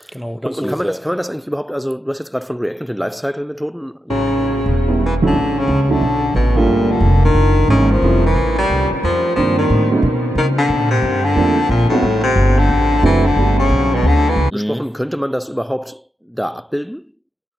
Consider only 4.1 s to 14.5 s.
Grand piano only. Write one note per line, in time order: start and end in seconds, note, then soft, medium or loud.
4.88 5.00 G3 medium
4.88 5.00 B3 soft
4.88 5.00 C#4 medium
4.88 5.00 E4 medium
5.22 5.33 D2 medium
5.22 5.33 F#3 medium
5.22 5.34 A3 medium
5.22 5.34 C#4 medium
5.22 5.34 E4 medium
5.89 6.00 F#3 medium
5.89 6.01 A3 medium
5.89 6.01 C#4 medium
5.89 6.00 D4 medium
5.89 6.01 E4 medium
6.55 6.99 G3 medium
6.55 6.99 A3 medium
6.55 7.00 A#3 medium
6.55 7.00 D4 medium
6.55 7.00 F4 medium
7.70 7.88 E3 medium
7.70 7.88 G#3 medium
7.70 7.88 A#3 medium
7.70 7.88 C#4 medium
7.70 7.88 D#4 medium
8.02 8.21 F3 medium
8.02 8.22 G3 medium
8.02 8.21 A3 medium
8.02 8.22 C4 medium
8.02 8.22 E4 medium
9.36 9.86 D#3 medium
9.36 9.86 G3 soft
9.36 9.86 A#3 medium
9.36 9.87 C4 medium
9.36 9.87 D4 medium
9.91 10.02 F#3 medium
9.91 10.02 A3 medium
9.91 10.02 B3 medium
9.91 10.02 C#4 medium
9.91 10.03 D#4 medium
11.36 11.55 F3 medium
11.36 11.55 A3 medium
11.36 11.55 A#3 medium
11.36 11.56 C4 medium
11.36 11.56 D4 medium
11.91 12.02 G3 medium
11.91 12.02 A3 medium
11.91 12.02 B3 medium
11.91 12.03 C4 medium
11.91 12.03 F#4 medium
13.03 13.22 F#3 medium
13.03 13.22 A3 medium
13.03 13.22 C4 medium
13.03 13.22 D4 medium
13.03 13.22 E4 medium
13.38 13.56 G3 medium
13.38 13.56 A3 soft
13.38 13.56 B3 medium
13.38 13.56 D4 soft
13.38 13.57 F#4 medium